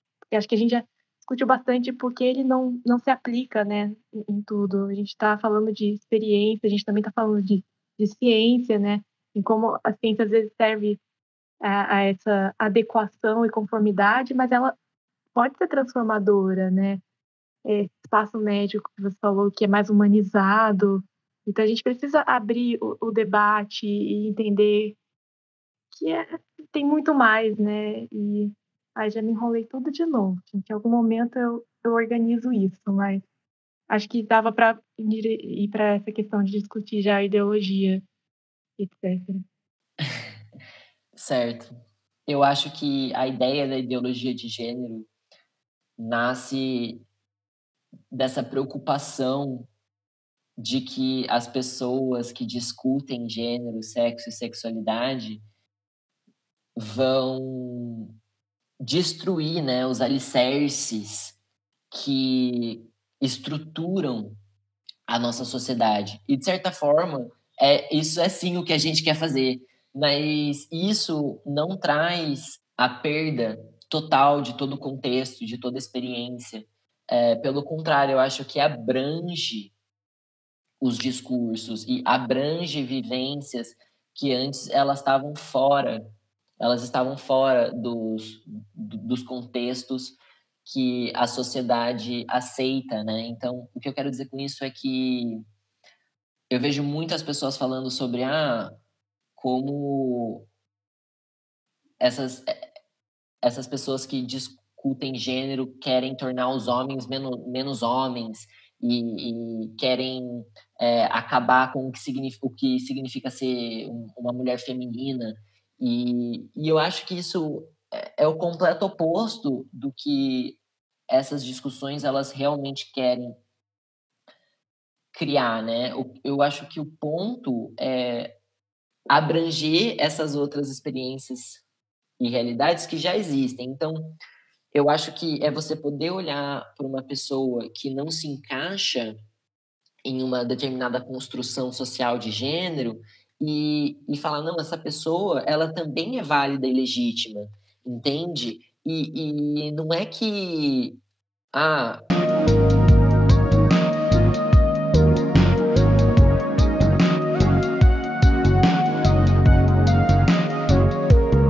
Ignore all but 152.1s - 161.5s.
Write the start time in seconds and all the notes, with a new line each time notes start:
Already playing: D#3 F#3 G#3 A#3 C#4 F4 A#4 D#5
152.28 F#3 A#3 C#4 D#4, closed hi-hat
152.47 G#1 A#4, closed hi-hat, tambourine
152.70 closed hi-hat, tambourine
152.88 F#3 A#3 C#4 D#4, kick, closed hi-hat, tambourine
153.11 closed hi-hat
153.29 C#5, kick, closed hi-hat, tambourine
153.51 G#1 F#3 A#3 C#4 D#4, closed hi-hat, tambourine
153.70 D#5, snare, closed hi-hat, tambourine
153.93 closed hi-hat
154.11 G#1 F#3 A#3 C#4 F4, closed hi-hat, tambourine
154.34 closed hi-hat, tambourine
154.53 kick, closed hi-hat, tambourine
154.75 closed hi-hat
154.93 D#2 F#3 A#3 C#4 F4 A#4, closed hi-hat, tambourine
155.16 muted fretless electric bass stroke, closed hi-hat, tambourine
155.35 F#1, snare, closed hi-hat, tambourine
155.56 F#3 A#3 C#4 D#4, closed hi-hat
155.75 G#1 C#5, closed hi-hat, tambourine
155.99 closed hi-hat, tambourine
156.16 F#1 F#3 G#3 A#3 C#4 D#4 F#4, kick, closed hi-hat, tambourine
156.40 closed hi-hat
156.57 D#5, kick, closed hi-hat, tambourine
156.80 F#1 G#3 A#3 C#4 D#4, closed hi-hat, tambourine
156.99 D#5, snare, closed hi-hat, tambourine
157.22 closed hi-hat
157.34 F#5
157.39 F#1 G#3 A#3 C#4 F#4 F5, closed hi-hat, tambourine
157.63 closed hi-hat, tambourine
157.81 F#5, kick, closed hi-hat, tambourine
158.04 closed hi-hat
158.21 G#3 A#3 C#4 F#4, kick, closed hi-hat, tambourine
158.45 F#1, closed hi-hat, tambourine
158.63 snare, closed hi-hat, tambourine
158.85 G#3 A#3 C#4 D#4, closed hi-hat
159.04 F#1 D#5, closed hi-hat, tambourine
159.27 closed hi-hat, tambourine
159.45 G#3 A#3 C#4 D#4 G#4 F#5, kick, closed hi-hat, tambourine
159.68 closed hi-hat
159.87 F5, closed hi-hat, tambourine
160.08 F#1 G#3 A#3 C#4 D#4, closed hi-hat, tambourine
160.28 D#5, snare, closed hi-hat, tambourine
160.50 closed hi-hat
160.68 F#1 G#3 A#3 C#4 F#4 C#5, closed hi-hat, tambourine
160.91 closed hi-hat, tambourine
161.10 A#4, kick, closed hi-hat, tambourine
161.32 C#2, closed hi-hat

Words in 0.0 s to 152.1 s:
Porque acho que a gente já discutiu bastante porque ele não, não se aplica, né, em, tudo. A gente está falando de experiência, a gente também está falando de, de ciência, né? Em como a ciência às vezes serve a, a, essa adequação e conformidade, mas ela pode ser transformadora, né? É, espaço médico que você falou que é mais humanizado. Então a gente precisa abrir o, o debate e entender que é, tem muito mais, né? E aí já me enrolei tudo de novo. Em algum momento eu, eu organizo isso, mas acho que dava para ir para essa questão de discutir já a ideologia, etc. Certo. Eu acho que a ideia da ideologia de gênero nasce dessa preocupação de que as pessoas que discutem gênero, sexo e sexualidade vão destruir né, os alicerces que estruturam a nossa sociedade. E, de certa forma, é, isso é sim o que a gente quer fazer, mas isso não traz a perda total de todo o contexto, de toda a experiência. É, pelo contrário, eu acho que abrange os discursos e abrange vivências que antes elas estavam fora elas estavam fora dos, dos contextos que a sociedade aceita, né? Então, o que eu quero dizer com isso é que eu vejo muitas pessoas falando sobre ah, como essas essas pessoas que discutem gênero querem tornar os homens menos, menos homens e, e querem é, acabar com o que significa, o que significa ser uma mulher feminina e, e eu acho que isso é, é o completo oposto do que essas discussões elas realmente querem criar, né? Eu acho que o ponto é abranger essas outras experiências e realidades que já existem. Então, eu acho que é você poder olhar para uma pessoa que não se encaixa em uma determinada construção social de gênero e, e falar, não, essa pessoa, ela também é válida e legítima, entende? E, e não é que, ah,